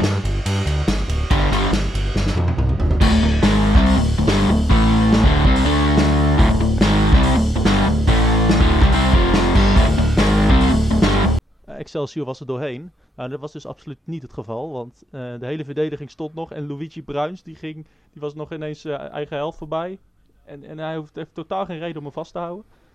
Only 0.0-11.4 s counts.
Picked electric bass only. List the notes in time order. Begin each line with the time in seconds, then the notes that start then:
0.02 G2
0.24 G1
0.46 G2
0.66 D2
0.87 G1
1.08 D1
1.31 G1
1.50 G1
1.71 G1
1.94 G1
2.14 G1
2.35 F2
2.57 C2
2.78 F1
3.00 D1
3.10 D1
3.21 D1
3.42 G#1
3.74 C2
3.96 D1
4.17 D1
4.26 G1
4.48 D1
4.71 A1
5.24 D1
5.44 C2
5.64 D2
6.39 D1
6.47 D1
6.58 D1
6.79 G#1
7.12 C2
7.33 D1
7.54 D1
7.64 G1
7.86 D1
8.08 A1
8.60 D1
8.81 C2
8.92 C2
9.13 F1
9.55 G1
9.76 D1
9.86 D1
9.97 D1
10.17 G#1
10.50 C2
10.69 D1
10.90 D1
11.02 G1
11.24 D1